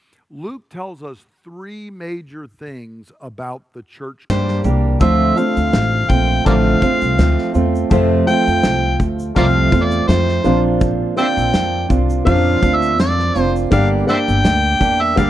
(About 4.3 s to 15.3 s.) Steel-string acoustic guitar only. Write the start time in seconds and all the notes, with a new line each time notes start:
Already playing: G3
4.30 A#3 D4 G4
4.65 G3 A#3 D4 G4
5.01 D3 F3 A3 C4 F4
5.37 A3 C4 F4
6.10 A3 C4 F4
6.46 D3 F3 A3 C4 F4
6.82 A3 C4 F4
7.18 F3 A3 C4 F4
7.54 A3 C4 F4
7.90 F2 C3 F3 A3 C4 F4
8.27 F3 A3 C4 F4
9.36 F2 C3 F3 A3 C4 F4
9.72 A3 C4 F4
10.08 F3 A3 C4 F4
10.44 A#2 F3 C4 D4 F4
11.17 C4 D4 F4
11.89 C4 D4 F4
12.26 A#2 F3 C4 D4 F4
12.62 C4 D4 F4
12.99 F3 C4 D4 F4
13.35 C4 D4 F4
13.71 G2 D3 G3 A#3 D4 G4
14.07 G3 A#3 D4 G4
14.80 G3 A#3 D4 G4
15.17 G2 D3 G3 A#3 D4 G4